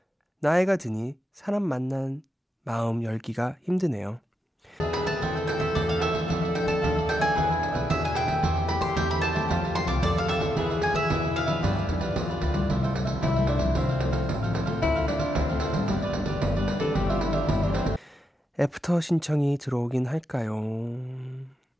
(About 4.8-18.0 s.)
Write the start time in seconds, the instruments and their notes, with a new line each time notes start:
Already playing: upright bass E2, nylon-string guitar B2 B3 D4 G#4, tenor saxophone G#4, mandolin A5
4.82 cavaquinho G#4 B4 E5, pandeiro
4.93 cavaquinho D4 G#4 B4 E5, mandolin B5, pandeiro
5.05 nylon-string guitar A3 C4 G4, cavaquinho G#4 B4 E5, mandolin A5, pandeiro
5.21 upright bass E2, nylon-string guitar E3, cavaquinho A4 C5 E5 G5, tenor saxophone A4, pandeiro
5.35 cavaquinho C5 E5 G5, pandeiro
5.46 nylon-string guitar A3 C4, mandolin G5, muted cavaquinho stroke, pandeiro
5.50 nylon-string guitar G4
5.59 upright bass E2, cavaquinho C5 E5 G5, mandolin E5, pandeiro
5.75 upright bass E2, nylon-string guitar E3 A3 C4 G4, mandolin D5, pandeiro
5.89 cavaquinho C5 E5 G5, mandolin F5, pandeiro
6.00 cavaquinho A4 C5 E5 G5, mandolin E5, pandeiro
6.12 upright bass E2, nylon-string guitar E3 A3 D4, cavaquinho C5 E5 G5, pandeiro
6.28 upright bass F2, nylon-string guitar F2, cavaquinho F4 A4 D5 E5, tenor saxophone A4, pandeiro
6.42 cavaquinho A4 D5 E5, pandeiro
6.54 nylon-string guitar E3 A3 D4, mandolin G5, muted cavaquinho stroke, pandeiro
6.67 upright bass F3, mandolin A5, pandeiro
6.81 upright bass D#2, nylon-string guitar F2 A3, cavaquinho F4 A4 D5 E5, pandeiro
6.86 nylon-string guitar D4
6.95 cavaquinho A4 D5 E5, pandeiro
7.08 cavaquinho F4 A4 D5 E5, mandolin G5, pandeiro
7.19 nylon-string guitar B3 D4 G#4, cavaquinho A4 D5 E5, mandolin G#5, pandeiro
7.35 upright bass E2, nylon-string guitar E3, cavaquinho D4 G#4 B4 E5, tenor saxophone E4, pandeiro
7.50 cavaquinho G#4 B4 E5, pandeiro
7.61 nylon-string guitar B3 D4 G#4, muted cavaquinho stroke, pandeiro
7.72 upright bass B1, cavaquinho G#4 B4 E5, pandeiro
7.90 upright bass E2, nylon-string guitar B2 B3 D4 G#4, mandolin E5, pandeiro
8.04 cavaquinho G#4 B4 E5, mandolin G#5, pandeiro
8.14 cavaquinho D4 G#4 B4 E5, mandolin G5, pandeiro
8.26 upright bass E2, nylon-string guitar A3 C4 G4, cavaquinho G#4 B4 E5, pandeiro
8.43 upright bass E2, nylon-string guitar E3, tenor saxophone G4, cavaquinho A4 C5 E5 G5, pandeiro
8.55 cavaquinho C5 E5 G5, pandeiro
8.67 nylon-string guitar A3 C4 G4, mandolin B5, muted cavaquinho stroke, pandeiro
8.81 upright bass E3, mandolin C6, pandeiro
8.96 upright bass E2, nylon-string guitar E3 A3 C4 G4, cavaquinho A4 C5 E5 G5, mandolin G5, pandeiro
9.10 cavaquinho C5 E5 G5, mandolin B5, pandeiro
9.21 cavaquinho A4 C5 E5 G5, mandolin A5, pandeiro
9.33 nylon-string guitar A3 C4 G4, cavaquinho C5 E5 G5, pandeiro
9.49 upright bass F2, nylon-string guitar F3, tenor saxophone F4, cavaquinho G4 A4 F5 A5, pandeiro
9.64 cavaquinho G4 F5 A5, pandeiro
9.75 nylon-string guitar A3 C4 G4, mandolin C6, muted cavaquinho stroke, pandeiro
9.87 upright bass C2, cavaquinho G4 F5 A5, mandolin D6, pandeiro
10.03 upright bass F2, nylon-string guitar C3 A3 C4 G4, tenor saxophone A4, mandolin D5, pandeiro
10.17 cavaquinho G4 F5 A5, mandolin F5, pandeiro
10.28 cavaquinho G4 A4 F5 A5, mandolin E5, pandeiro
10.40 upright bass F2, nylon-string guitar B3 E4 G#4, cavaquinho G4 F5 A5, pandeiro
10.56 upright bass E2, nylon-string guitar E3, cavaquinho E4 G#4 B4 E5, tenor saxophone G#4, pandeiro
10.71 cavaquinho G#4 B4 E5, pandeiro
10.82 nylon-string guitar B3 E4 G#4, mandolin G#5, pandeiro
10.94 upright bass E3, mandolin E5, pandeiro
11.10 upright bass E2, nylon-string guitar B2 B3 E4 G#4, cavaquinho E4 G#4 B4 E5, tenor saxophone E4, pandeiro
11.24 cavaquinho G#4 B4 E5, pandeiro
11.35 cavaquinho E4 G#4 B4 E5, mandolin F5, pandeiro
11.46 nylon-string guitar F3 B3 D4, cavaquinho G#4 B4 E5, pandeiro
11.62 upright bass G2, nylon-string guitar G2, tenor saxophone D4, cavaquinho F4 G4 B4 D5, pandeiro
11.76 cavaquinho G4 B4 D5, pandeiro
11.88 upright bass F2, nylon-string guitar F3 B3 D4, muted cavaquinho stroke, pandeiro
12.00 cavaquinho G4 B4 D5, pandeiro
12.16 upright bass E2, nylon-string guitar D3 F3 B3 D4, tenor saxophone F4, pandeiro
12.29 cavaquinho G4 B4 D5, pandeiro
12.42 upright bass D2, cavaquinho F4 G4 B4 D5, pandeiro
12.53 nylon-string guitar G3 A3 E4, cavaquinho G4 B4 D5, pandeiro
12.69 upright bass C2, nylon-string guitar C3, cavaquinho E4 A4 C5 E5, pandeiro
12.83 cavaquinho A4 C5 E5, pandeiro
12.94 nylon-string guitar G3 A3 E4, muted cavaquinho stroke, pandeiro
13.05 cavaquinho A4 C5 E5, pandeiro
13.21 upright bass C2, nylon-string guitar G2, cavaquinho E4 A4 C5 E5, tenor saxophone E4, pandeiro
13.36 nylon-string guitar G3 A3 E4, cavaquinho A4 C5 E5, pandeiro
13.47 tenor saxophone D4, cavaquinho E4 A4 C5 E5, pandeiro
13.59 upright bass C2, nylon-string guitar F3 A3, pandeiro
13.63 nylon-string guitar E4
13.75 upright bass C2, nylon-string guitar C3, tenor saxophone C4, cavaquinho E4 A4 C5 F5, pandeiro
13.89 cavaquinho A4 C5 F5, pandeiro
14.00 nylon-string guitar F3 A3 E4, muted cavaquinho stroke, pandeiro
14.12 cavaquinho A4 C5 F5, pandeiro
14.29 upright bass A1, nylon-string guitar C3, pandeiro
14.42 nylon-string guitar F3 A3, cavaquinho A4 C5 F5, pandeiro
14.47 nylon-string guitar E4
14.53 cavaquinho E4 A4 C5 F5, pandeiro
14.66 nylon-string guitar A3 C4 F4, cavaquinho A4 C5 F5, pandeiro
14.82 upright bass D2, nylon-string guitar D3, cavaquinho D4 A4 C5 F5, tenor saxophone E4, pandeiro
14.96 cavaquinho A4 C5 F5, pandeiro
15.07 nylon-string guitar A3 C4 F4, tenor saxophone D4, muted cavaquinho stroke, pandeiro
15.19 cavaquinho A4 C5 F5, pandeiro
15.34 upright bass D2, nylon-string guitar A2, tenor saxophone C4, cavaquinho D4 A4 C5 F5, pandeiro
15.49 nylon-string guitar A3 C4 F4, cavaquinho A4 C5 F5, pandeiro
15.60 cavaquinho D4 A4 C5 F5, pandeiro
15.73 upright bass A1, nylon-string guitar G3 B3 D4, pandeiro
15.88 upright bass G1, nylon-string guitar G2, cavaquinho D4 G4 B4 D5, pandeiro
16.02 cavaquinho G4 B4 D5, pandeiro
16.13 nylon-string guitar G3 B3, muted cavaquinho stroke, pandeiro
16.18 nylon-string guitar D4
16.26 cavaquinho G4 B4 D5, pandeiro
16.42 upright bass G1, nylon-string guitar D3, pandeiro
16.56 nylon-string guitar G3 B3 D4, cavaquinho G4 B4 D5, pandeiro
16.68 cavaquinho D4 G4 B4 D5, pandeiro
16.80 nylon-string guitar E3 C4 D4, cavaquinho G4 B4 D5, tenor saxophone A4, pandeiro
16.95 upright bass G1, nylon-string guitar G2, cavaquinho D4 G4 C5 E5, tenor saxophone G4, pandeiro
17.09 tenor saxophone F4, cavaquinho G4 C5 E5, pandeiro
17.21 nylon-string guitar E3 C4 D4, tenor saxophone E4, muted cavaquinho stroke, pandeiro
17.33 tenor saxophone D4, cavaquinho G4 C5 E5, pandeiro
17.47 upright bass G1, nylon-string guitar G2, cavaquinho D4 G4 C5 E5, tenor saxophone E4, pandeiro
17.62 nylon-string guitar E3 C4 D4, tenor saxophone D4, cavaquinho G4 C5 E5, pandeiro
17.73 tenor saxophone C4, cavaquinho D4 G4 C5 E5, pandeiro
17.86 upright bass G1, nylon-string guitar A3 C4 G4, tenor saxophone A3, pandeiro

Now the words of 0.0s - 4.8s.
나이가 드니 사람 만난 마음 열기가 힘드네요.